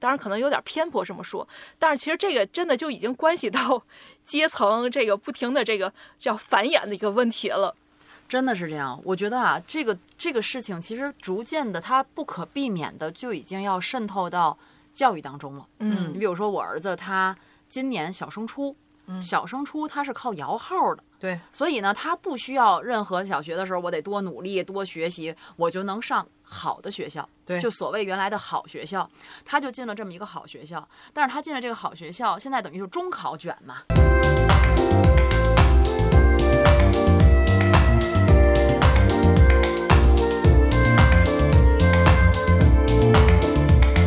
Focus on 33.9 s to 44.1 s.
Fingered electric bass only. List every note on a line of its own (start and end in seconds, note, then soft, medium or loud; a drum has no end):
33.96 34.06 D2 loud
34.23 34.33 D2 medium
34.37 34.57 A1 medium
34.64 34.74 A1 medium
34.77 muted fingered electric bass stroke soft
34.91 35.01 G2 medium
35.04 35.14 D2 medium
35.31 35.66 A1 medium
35.72 35.82 C2 medium
35.99 36.09 A1 medium
36.12 36.22 C2 loud
36.39 36.49 C2 medium
36.53 36.73 C3 medium
36.80 36.90 G2 medium
37.07 37.17 F2 medium
37.20 37.30 C2 medium
37.47 37.82 G2 medium
37.88 37.98 A#2 medium
38.01 muted fingered electric bass stroke soft
38.15 38.25 G2 medium
38.28 38.39 C2 loud
38.55 38.65 C2 medium
38.69 38.89 C3 medium
38.96 39.06 G2 medium
39.10 muted fingered electric bass stroke soft
39.23 39.33 F2 medium
39.36 39.47 C2 medium
40.04 40.14 C2 loud
40.45 40.55 A#1 loud
40.71 40.82 A#1 medium
40.85 41.05 A#2 medium
41.12 41.22 F2 medium
41.39 41.49 D2 medium
41.53 41.63 A#1 medium
41.80 42.15 F2 medium
42.20 42.30 F2 medium
42.34 muted fingered electric bass stroke soft
42.47 42.58 F2 medium
42.61 42.71 A#1 loud
42.88 42.98 A#1 medium
43.01 43.21 A#2 medium
43.28 43.39 F2 medium
43.42 muted fingered electric bass stroke soft
43.55 43.66 D2 medium
43.69 43.79 A#1 medium
43.96 44.07 F2 medium